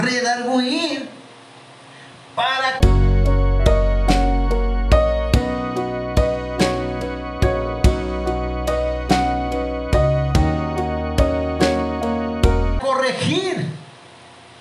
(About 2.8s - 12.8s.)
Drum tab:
RD |xxxxxx|xxxxxx|xxxxxx|xxxxxx|
SD |---o--|---o--|---o--|---o--|
BD |o-o--o|o-o--o|o----o|o-o--o|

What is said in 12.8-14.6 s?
corregir.